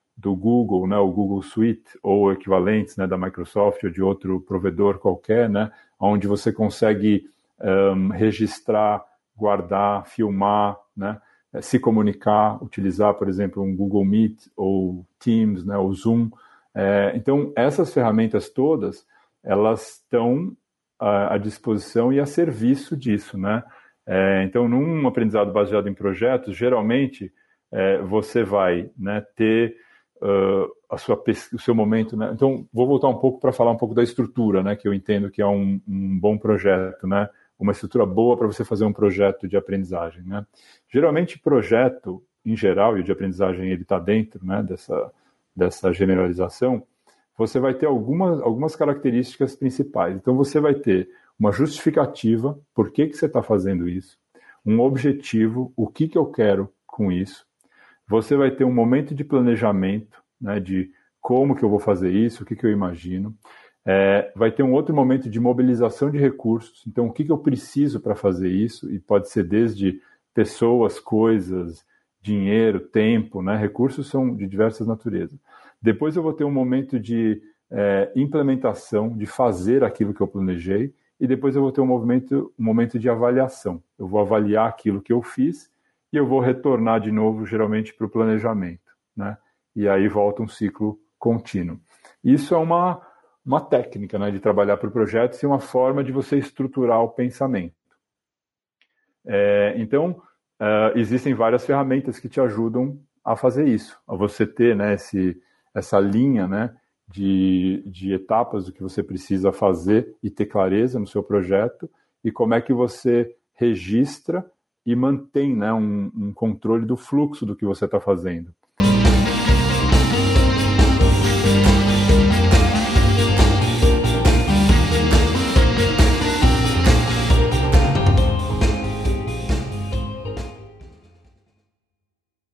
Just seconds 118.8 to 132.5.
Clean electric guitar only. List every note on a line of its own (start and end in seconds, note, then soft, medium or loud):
118.83 119.05 G#4 medium
119.05 119.27 G4 medium
119.26 119.47 A#4 medium
119.48 119.70 A#4 loud
119.70 119.91 C5 medium
119.91 120.13 G#4 medium
120.13 120.35 A#4 medium
120.35 120.56 C5 medium
120.57 120.78 G#4 medium
120.78 120.99 G4 medium
120.99 121.21 A#4 medium
121.22 121.43 G4 loud
121.44 121.65 A#4 medium
121.65 121.87 G4 loud
121.87 122.09 G#4 medium
122.09 122.30 A#4 loud
122.30 122.52 G4 medium
122.52 122.74 F4 medium
122.73 122.94 G4 medium
122.95 123.16 G4 loud
123.17 123.38 A#4 medium
123.39 123.61 G4 medium
123.61 123.82 G#4 medium
123.82 124.04 A#4 medium
124.04 124.26 G4 medium
124.26 124.48 F4 medium
124.48 124.69 G4 medium
124.69 124.91 G#4 loud
124.91 125.12 A#4 medium
125.12 125.34 G#4 medium
125.34 125.55 A#4 medium
125.56 125.77 C5 medium
125.78 125.99 A#4 medium
125.99 126.21 G#4 medium
126.21 126.42 A#4 medium
126.42 126.64 G4 loud
126.64 126.86 G#4 medium
126.86 127.07 G4 loud
127.08 127.29 G#4 medium
127.30 127.51 A#4 medium
127.52 127.74 G4 medium
127.74 127.96 F4 medium
127.96 128.18 G4 medium
128.18 128.50 C5 loud
128.50 128.61 A#4 medium
128.62 128.83 F4 medium
128.83 129.04 G4 medium
129.05 129.27 G4 medium
129.27 129.49 F4 medium
129.49 129.71 G4 medium
129.71 129.93 F4 medium
129.92 130.23 C5 medium
130.25 130.36 A#4 medium
130.37 130.58 F4 medium
130.58 130.79 G4 medium
130.80 131.02 G4 medium
131.02 131.24 F4 medium
131.24 131.46 G4 medium
131.46 131.68 F4 medium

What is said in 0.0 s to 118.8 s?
do Google, né, o Google Suite ou equivalentes, né, da Microsoft ou de outro provedor qualquer, né, onde você consegue um, registrar, guardar, filmar, né, eh, se comunicar, utilizar, por exemplo, um Google Meet ou Teams, né, ou Zoom. É, então, essas ferramentas todas, elas estão à, à disposição e a serviço disso, né. É, então, num aprendizado baseado em projetos, geralmente é, você vai né, ter uh, a sua, o seu momento. Né? Então, vou voltar um pouco para falar um pouco da estrutura, né, que eu entendo que é um, um bom projeto, né? Uma estrutura boa para você fazer um projeto de aprendizagem. Né? Geralmente, projeto, em geral, e o de aprendizagem ele está dentro né, dessa, dessa generalização, você vai ter algumas, algumas características principais. Então, você vai ter uma justificativa, por que, que você está fazendo isso, um objetivo, o que, que eu quero com isso. Você vai ter um momento de planejamento, né, de como que eu vou fazer isso, o que, que eu imagino. É, vai ter um outro momento de mobilização de recursos. Então, o que, que eu preciso para fazer isso? E pode ser desde pessoas, coisas, dinheiro, tempo, né? Recursos são de diversas naturezas. Depois eu vou ter um momento de é, implementação, de fazer aquilo que eu planejei e depois eu vou ter um, movimento, um momento de avaliação. Eu vou avaliar aquilo que eu fiz e eu vou retornar de novo, geralmente, para o planejamento. Né? E aí volta um ciclo contínuo. Isso é uma, uma técnica né, de trabalhar por projetos e uma forma de você estruturar o pensamento. É, então, uh, existem várias ferramentas que te ajudam a fazer isso, a você ter né, esse, essa linha né, de, de etapas do que você precisa fazer e ter clareza no seu projeto e como é que você registra e mantém né, um, um controle do fluxo do que você está fazendo.